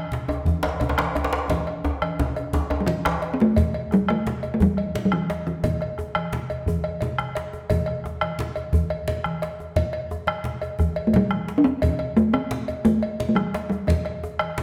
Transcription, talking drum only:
2.81 G3
2.86 E3
3.34 C4
3.41 A3
3.94 G3
4.10 A3
4.54 A3
4.62 G3
5.05 G3
5.13 E3
5.47 E3
5.65 D3
11.07 A3
11.16 G3
11.58 D4
11.64 C4
12.17 A3
12.33 C4
12.85 A3
13.29 A3
13.35 G3
13.70 G3
13.87 E3

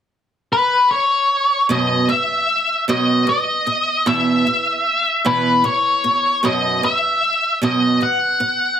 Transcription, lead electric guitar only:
0.53 B4
0.91 C#5
1.72 D#5
2.10 E5
2.90 D#5
3.29 D#5
4.07 E5
5.26 B4
5.65 C#5
6.45 D#5
6.85 E5
7.64 D#5
8.03 F#5

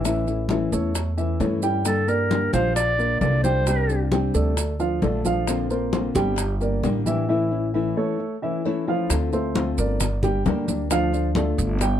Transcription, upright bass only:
Already playing: A1
0.72 E2
1.40 G2
2.53 A#1
3.21 C2
4.34 D2
5.02 A#1
6.15 G1
6.83 A1
9.10 D2
9.78 G1
10.45 D2
11.58 G1

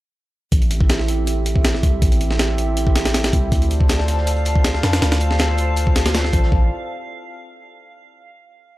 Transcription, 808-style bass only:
0.52 A1
1.83 C2
2.02 A1
3.33 C2
3.52 D2
4.83 F2
5.02 D2
6.33 A1
6.52 A1

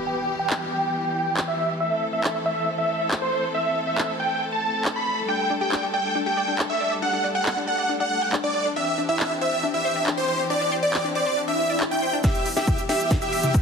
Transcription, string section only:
Already playing: E3 G3 B3 G4
1.80 A3 C4 A4
5.28 G3 D4
8.76 E3 C4 G4
12.24 E3 G3 B3 G4

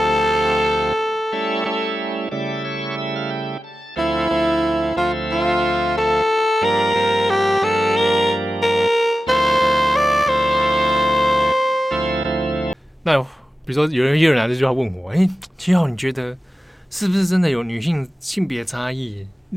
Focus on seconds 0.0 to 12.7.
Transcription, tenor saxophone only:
Already playing: A4
3.98 E4
4.97 F4
5.31 F4
5.97 A4
6.64 A#4
7.30 G4
7.63 A4
7.96 A#4
8.62 A#4
9.29 C5
9.96 D5
10.29 C5

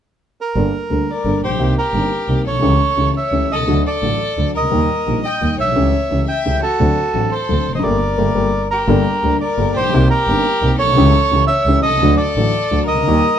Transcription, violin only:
1.10 A#4
1.44 G4
1.78 G4
2.48 A4
3.16 C#5
3.52 A4
3.86 A4
4.54 A#4
5.24 D#5
5.58 C#5
6.27 E5
6.63 F#4
7.33 A4
7.74 C5
7.83 A#4
8.72 G4
9.41 A#4
9.77 G4
10.09 G4
10.79 A4
11.48 C#5
11.84 A4
12.17 A4
12.86 A#4

